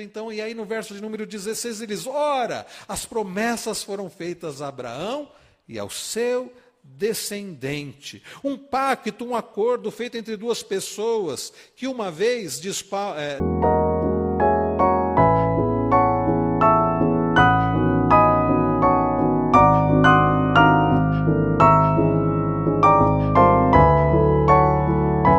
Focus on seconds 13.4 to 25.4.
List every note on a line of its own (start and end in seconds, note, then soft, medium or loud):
13.40 15.20 E2 soft
13.40 13.98 G#3 soft
13.40 13.98 A#3 soft
13.40 13.98 C#4 soft
13.40 13.99 F#4 soft
13.40 13.59 C#5 medium
13.40 13.59 F#5 medium
13.40 13.59 A#5 medium
13.40 13.62 C#6 medium
13.62 14.37 A#4 medium
13.62 14.37 D#5 medium
13.62 14.37 F#5 medium
13.62 14.40 A#5 medium
14.03 14.75 G#3 soft
14.03 14.75 A#3 soft
14.03 14.76 C#4 soft
14.03 14.76 F#4 soft
14.40 14.77 G#4 soft
14.40 14.76 C#5 soft
14.40 14.77 E5 medium
14.40 14.78 G#5 medium
14.79 15.14 G#3 soft
14.79 15.14 A#3 soft
14.79 15.14 C#4 soft
14.79 15.15 F#4 soft
14.79 15.15 C#5 medium
14.79 15.15 F#5 medium
14.79 15.15 A#5 medium
14.79 15.17 C#6 medium
15.17 15.54 A1 soft
15.17 15.88 B4 medium
15.17 15.88 E5 medium
15.17 15.89 G#5 medium
15.17 15.92 B5 medium
15.56 16.25 E3 soft
15.56 16.25 B3 soft
15.56 16.25 C#4 soft
15.56 16.26 G#4 soft
15.92 16.60 C#5 medium
15.92 16.60 F#5 medium
15.92 16.60 A5 medium
15.92 16.60 C#6 medium
16.27 16.96 E3 soft
16.27 16.96 B3 soft
16.27 16.96 C#4 soft
16.27 16.97 G#4 soft
16.61 17.32 E5 medium
16.61 17.32 A5 medium
16.61 17.32 C#6 medium
16.61 17.35 E6 medium
17.00 17.33 E3 soft
17.00 17.33 B3 soft
17.00 17.33 C#4 soft
17.00 17.34 G#4 soft
17.36 17.73 A1 soft
17.36 18.06 F#5 medium
17.36 18.07 B5 medium
17.36 18.07 D#6 medium
17.36 18.10 F#6 medium
17.73 18.43 D#3 soft
17.73 18.43 B3 soft
17.73 18.44 C#4 soft
17.73 18.44 F#4 soft
18.11 18.79 D#5 medium
18.11 18.79 G#5 medium
18.11 18.79 B5 medium
18.11 18.83 D#6 medium
18.47 19.14 D#3 soft
18.47 19.15 B3 soft
18.47 19.15 C#4 soft
18.47 19.15 F#4 soft
18.82 19.16 C#5 medium
18.82 19.16 F#5 medium
18.82 19.16 A5 medium
18.82 19.18 C#6 medium
19.18 19.49 D#3 soft
19.18 19.50 B3 soft
19.18 19.50 C#4 soft
19.18 19.50 F#4 soft
19.54 19.87 G#1 medium
19.54 20.02 D5 medium
19.54 20.02 F#5 medium
19.54 20.02 A#5 medium
19.54 20.05 D6 loud
19.88 20.52 D#3 soft
19.88 20.52 C4 soft
19.88 20.52 D4 soft
19.88 20.52 F#4 soft
20.04 20.53 F#5 medium
20.04 20.52 C6 medium
20.04 20.53 D#6 medium
20.04 20.56 F#6 medium
20.56 20.88 D#3 soft
20.56 20.88 C4 soft
20.56 20.88 D4 soft
20.56 20.89 F#4 soft
20.56 21.58 F5 medium
20.56 21.58 A#5 medium
20.56 21.58 D6 medium
20.56 21.61 F6 medium
20.91 21.26 G#1 soft
21.26 21.58 E3 soft
21.26 21.58 A#3 soft
21.26 21.59 D4 soft
21.26 21.58 A4 soft
21.60 21.95 G#1 soft
21.60 22.79 E5 medium
21.60 22.79 A#5 medium
21.60 22.79 C#6 medium
21.60 22.83 E6 loud
21.97 22.62 E3 soft
21.97 22.63 C#4 soft
21.97 22.63 D#4 soft
21.97 22.63 G#4 soft
22.65 22.98 E3 soft
22.65 22.98 C#4 soft
22.65 22.98 D#4 soft
22.65 22.98 G#4 soft
22.83 23.35 D5 medium
22.83 23.34 G5 medium
22.83 23.35 A#5 medium
22.83 23.38 D6 medium
23.00 23.36 G#1 soft
23.35 23.70 G3 soft
23.35 23.70 C4 soft
23.35 23.70 F4 soft
23.35 23.71 A#4 soft
23.35 23.71 C5 medium
23.35 23.72 F5 medium
23.35 23.71 A5 medium
23.35 23.74 C6 medium
23.73 24.11 D2 medium
23.73 24.45 B4 medium
23.73 24.45 E5 medium
23.73 24.46 G#5 medium
23.73 24.49 B5 medium
24.11 24.84 F#3 soft
24.11 24.84 A3 soft
24.11 24.84 E4 soft
24.11 24.84 A4 soft
24.48 25.23 C#5 medium
24.48 25.23 F#5 medium
24.48 25.23 A5 medium
24.48 25.26 C#6 medium
24.87 25.23 F#3 soft
24.87 25.24 A3 soft
24.87 25.23 E4 soft
24.87 25.24 A4 soft
25.25 25.39 F#2 soft
25.25 25.39 B4 medium
25.25 25.39 E5 medium
25.25 25.39 G#5 medium
25.25 25.39 B5 medium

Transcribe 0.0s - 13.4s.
então, e aí no verso de número 16 ele diz: Ora, as promessas foram feitas a Abraão e ao seu descendente. Um pacto, um acordo feito entre duas pessoas, que uma vez, diz Paulo, é,